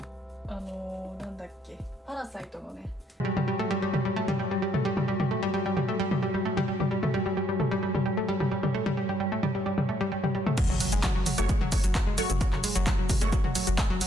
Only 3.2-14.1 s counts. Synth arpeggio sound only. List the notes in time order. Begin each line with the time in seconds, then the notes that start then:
3.25 G3
3.37 G3
3.48 G3
3.59 A3
3.71 G3
3.82 G3
3.93 G3
4.05 G3
4.16 A3
4.28 G3
4.39 G3
4.51 G3
4.62 G3
4.74 A3
4.85 G3
4.97 G3
5.08 G3
5.20 G3
5.31 A3
5.43 G3
5.54 G3
5.66 G3
5.77 G3
5.88 A3
6.00 G3
6.11 G3
6.22 G3
6.34 G3
6.45 A3
6.57 G3
6.68 G3
6.80 G3
6.91 G3
7.03 A3
7.14 G3
7.26 G3
7.37 G3
7.49 G3
7.60 A3
7.71 G3
7.83 G3
7.94 G3
8.06 G3
8.17 A3
8.29 G3
8.40 G3
8.51 G3
8.63 G3
8.74 A3
8.86 G3
8.97 G3
9.09 G3
9.20 G3
9.32 A3
9.43 G3
9.55 G3
9.66 G3
9.78 G3
9.89 A3
10.01 G3
10.12 G3
10.24 G3
10.35 G3
10.47 A3
10.58 F#3
10.70 F#3
10.81 F#3
10.92 G#3
11.03 F#3
11.15 F#3
11.26 F#3
11.38 F#3
11.49 G#3
11.61 F#3
11.72 F#3
11.84 F#3
11.95 F#3
12.07 G#3
12.18 F#3
12.30 F#3
12.41 F#3
12.53 F#3
12.64 G#3
12.75 F#3
12.87 F#3
12.98 F#3
13.09 F#3
13.21 G#3
13.32 F#3
13.44 F#3
13.55 F#3
13.67 F#3
13.78 G#3
13.90 F#3
14.01 F#3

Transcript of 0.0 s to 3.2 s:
あのー、なんだっけ「パラサイト」のね